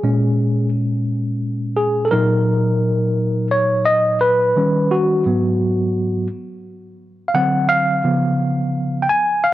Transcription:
0, 0, Header, 1, 2, 480
1, 0, Start_track
1, 0, Tempo, 697674
1, 1699, Time_signature, 4, 2, 24, 8
1, 6557, End_track
2, 0, Start_track
2, 0, Title_t, "Tine electric piano"
2, 0, Program_c, 0, 4
2, 0, Note_on_c, 0, 68, 80
2, 23, Note_on_c, 0, 46, 55
2, 25, Note_on_c, 0, 56, 50
2, 30, Note_on_c, 0, 61, 63
2, 473, Note_off_c, 0, 68, 0
2, 1215, Note_on_c, 0, 68, 77
2, 1412, Note_on_c, 0, 69, 66
2, 1424, Note_off_c, 0, 68, 0
2, 1434, Note_off_c, 0, 46, 0
2, 1434, Note_off_c, 0, 56, 0
2, 1437, Note_off_c, 0, 61, 0
2, 1454, Note_on_c, 0, 70, 88
2, 1455, Note_off_c, 0, 69, 0
2, 1457, Note_on_c, 0, 54, 56
2, 1464, Note_on_c, 0, 46, 55
2, 1464, Note_on_c, 0, 63, 60
2, 2389, Note_off_c, 0, 70, 0
2, 2418, Note_on_c, 0, 73, 92
2, 2642, Note_off_c, 0, 73, 0
2, 2653, Note_on_c, 0, 75, 96
2, 2879, Note_off_c, 0, 75, 0
2, 2896, Note_on_c, 0, 71, 97
2, 3111, Note_off_c, 0, 54, 0
2, 3114, Note_off_c, 0, 46, 0
2, 3114, Note_off_c, 0, 63, 0
2, 3139, Note_on_c, 0, 51, 52
2, 3144, Note_on_c, 0, 55, 43
2, 3149, Note_on_c, 0, 61, 55
2, 3379, Note_on_c, 0, 66, 76
2, 3392, Note_off_c, 0, 71, 0
2, 3595, Note_off_c, 0, 51, 0
2, 3598, Note_off_c, 0, 55, 0
2, 3600, Note_off_c, 0, 61, 0
2, 3617, Note_on_c, 0, 44, 54
2, 3621, Note_on_c, 0, 54, 53
2, 3626, Note_on_c, 0, 59, 54
2, 4311, Note_off_c, 0, 44, 0
2, 4312, Note_off_c, 0, 66, 0
2, 4313, Note_off_c, 0, 54, 0
2, 4315, Note_off_c, 0, 59, 0
2, 5009, Note_on_c, 0, 77, 62
2, 5051, Note_on_c, 0, 50, 57
2, 5054, Note_off_c, 0, 77, 0
2, 5054, Note_on_c, 0, 78, 97
2, 5055, Note_on_c, 0, 54, 51
2, 5060, Note_on_c, 0, 60, 57
2, 5288, Note_on_c, 0, 77, 107
2, 5304, Note_off_c, 0, 78, 0
2, 5511, Note_off_c, 0, 50, 0
2, 5513, Note_off_c, 0, 54, 0
2, 5516, Note_off_c, 0, 60, 0
2, 5532, Note_on_c, 0, 49, 55
2, 5534, Note_on_c, 0, 53, 53
2, 5538, Note_on_c, 0, 59, 56
2, 6209, Note_on_c, 0, 79, 76
2, 6228, Note_off_c, 0, 49, 0
2, 6229, Note_off_c, 0, 53, 0
2, 6231, Note_off_c, 0, 59, 0
2, 6242, Note_off_c, 0, 77, 0
2, 6254, Note_off_c, 0, 79, 0
2, 6257, Note_on_c, 0, 80, 102
2, 6493, Note_on_c, 0, 77, 95
2, 6505, Note_off_c, 0, 80, 0
2, 6557, Note_off_c, 0, 77, 0
2, 6557, End_track
0, 0, End_of_file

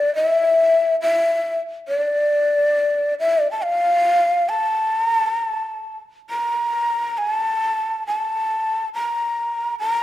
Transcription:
0, 0, Header, 1, 2, 480
1, 0, Start_track
1, 0, Tempo, 869565
1, 63, Time_signature, 4, 2, 24, 8
1, 2464, Tempo, 891530
1, 3904, Tempo, 874636
1, 5487, End_track
2, 0, Start_track
2, 0, Title_t, "Shakuhachi"
2, 0, Program_c, 0, 77
2, 0, Note_on_c, 0, 74, 93
2, 74, Note_off_c, 0, 74, 0
2, 83, Note_on_c, 0, 76, 102
2, 527, Note_off_c, 0, 76, 0
2, 562, Note_on_c, 0, 76, 102
2, 860, Note_off_c, 0, 76, 0
2, 1039, Note_on_c, 0, 74, 101
2, 1734, Note_off_c, 0, 74, 0
2, 1765, Note_on_c, 0, 76, 92
2, 1935, Note_off_c, 0, 76, 0
2, 1938, Note_on_c, 0, 81, 81
2, 2006, Note_on_c, 0, 77, 105
2, 2014, Note_off_c, 0, 81, 0
2, 2477, Note_on_c, 0, 81, 94
2, 2485, Note_off_c, 0, 77, 0
2, 2929, Note_off_c, 0, 81, 0
2, 2929, Note_on_c, 0, 82, 94
2, 2994, Note_off_c, 0, 82, 0
2, 2994, Note_on_c, 0, 81, 94
2, 3280, Note_off_c, 0, 81, 0
2, 3452, Note_on_c, 0, 82, 95
2, 3925, Note_on_c, 0, 80, 98
2, 3934, Note_off_c, 0, 82, 0
2, 4008, Note_off_c, 0, 80, 0
2, 4008, Note_on_c, 0, 81, 98
2, 4396, Note_off_c, 0, 81, 0
2, 4415, Note_on_c, 0, 81, 92
2, 4860, Note_off_c, 0, 81, 0
2, 4895, Note_on_c, 0, 82, 91
2, 5335, Note_off_c, 0, 82, 0
2, 5361, Note_on_c, 0, 81, 100
2, 5422, Note_off_c, 0, 81, 0
2, 5422, Note_on_c, 0, 82, 100
2, 5487, Note_off_c, 0, 82, 0
2, 5487, End_track
0, 0, End_of_file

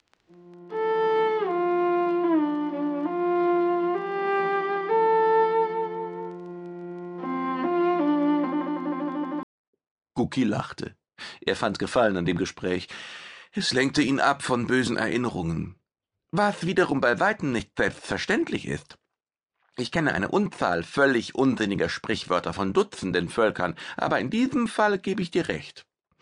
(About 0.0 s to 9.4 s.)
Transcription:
0, 0, Header, 1, 3, 480
1, 0, Start_track
1, 0, Tempo, 500000
1, 9054, End_track
2, 0, Start_track
2, 0, Title_t, "Horsehead fiddle"
2, 0, Program_c, 0, 110
2, 700, Note_on_c, 0, 69, 81
2, 1417, Note_on_c, 0, 65, 82
2, 1431, Note_off_c, 0, 69, 0
2, 2145, Note_on_c, 0, 62, 73
2, 2159, Note_off_c, 0, 65, 0
2, 2613, Note_off_c, 0, 62, 0
2, 2619, Note_on_c, 0, 62, 63
2, 2927, Note_on_c, 0, 65, 79
2, 2941, Note_off_c, 0, 62, 0
2, 3785, Note_on_c, 0, 67, 90
2, 3800, Note_off_c, 0, 65, 0
2, 4691, Note_on_c, 0, 69, 79
2, 4705, Note_off_c, 0, 67, 0
2, 5976, Note_off_c, 0, 69, 0
2, 6916, Note_on_c, 0, 60, 74
2, 7328, Note_on_c, 0, 65, 84
2, 7342, Note_off_c, 0, 60, 0
2, 7677, Note_on_c, 0, 62, 76
2, 7691, Note_off_c, 0, 65, 0
2, 8099, Note_on_c, 0, 60, 56
2, 8114, Note_off_c, 0, 62, 0
2, 8184, Note_on_c, 0, 62, 57
2, 8198, Note_off_c, 0, 60, 0
2, 8262, Note_on_c, 0, 60, 55
2, 8276, Note_off_c, 0, 62, 0
2, 8316, Note_on_c, 0, 62, 46
2, 8331, Note_off_c, 0, 60, 0
2, 8407, Note_on_c, 0, 60, 53
2, 8422, Note_off_c, 0, 62, 0
2, 8496, Note_on_c, 0, 62, 54
2, 8510, Note_off_c, 0, 60, 0
2, 8559, Note_on_c, 0, 60, 58
2, 8574, Note_off_c, 0, 62, 0
2, 8637, Note_on_c, 0, 62, 52
2, 8652, Note_off_c, 0, 60, 0
2, 8714, Note_on_c, 0, 60, 52
2, 8728, Note_off_c, 0, 62, 0
2, 8782, Note_on_c, 0, 62, 49
2, 8796, Note_off_c, 0, 60, 0
2, 8860, Note_on_c, 0, 60, 48
2, 8874, Note_off_c, 0, 62, 0
2, 8942, Note_on_c, 0, 62, 51
2, 8957, Note_off_c, 0, 60, 0
2, 9011, Note_on_c, 0, 60, 51
2, 9025, Note_off_c, 0, 62, 0
2, 9054, Note_off_c, 0, 60, 0
2, 9054, End_track
3, 0, Start_track
3, 0, Title_t, "Horsehead fiddle"
3, 0, Program_c, 1, 110
3, 302, Note_on_c, 1, 53, 54
3, 4762, Note_off_c, 1, 53, 0
3, 4768, Note_on_c, 1, 53, 58
3, 9054, Note_off_c, 1, 53, 0
3, 9054, End_track
0, 0, End_of_file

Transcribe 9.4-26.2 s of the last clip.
Guki lachte. Er fand Gefallen an dem Gespräch. Es lenkte ihn ab von bösen Erinnerungen. Was wiederum bei weitem nicht selbstverständlich ist. Ich kenne eine Unzahl völlig unsinniger Sprichwörter von Dutzenden Völkern, aber in diesem Fall gebe ich dir recht.